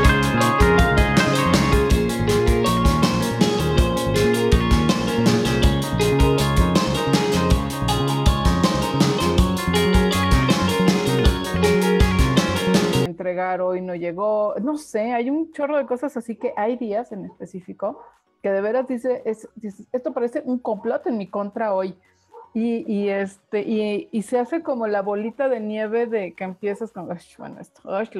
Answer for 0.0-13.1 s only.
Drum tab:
HH |xxxxxxxxxx|xxxxxxxxxx|xxxxxxxxxx|xxxxxxxxxx|
SD |------o-o-|--o--oo-o-|--o--oo-oo|------o-oo|
BD |o--ooo---o|o--o-o----|o---oo----|o--o-o----|

HH |xxxxxxxxxx|xxxxxxxxxx|xxxxxxxxxx|
SD |-----oo-oo|-----oo-o-|--o-ooo-o-|
BD |o---oo----|o--o-o----|o---oo----|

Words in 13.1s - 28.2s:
entregar hoy no llegó, no sé, hay un chorro de cosas así que hay días en específico que de veras dice, es, esto parece un complot en mi contra hoy. Este, y, se hace como la bolita de nieve de que empiezas con, bueno, esto,